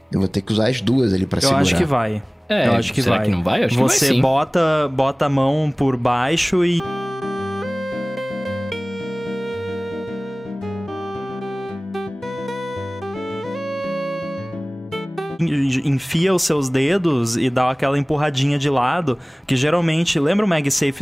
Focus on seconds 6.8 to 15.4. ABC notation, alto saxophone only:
X:1
M:4/4
L:1/16
Q:1/4=111
K:Cm
V:1 name="Alto saxophone"
G3 G3 c4 c2 c2 B2- | B12 A2 G2- | [K:C] G2 G4 G2 B2 B4 G A- | A B ^c8 z2 A2 G2 |]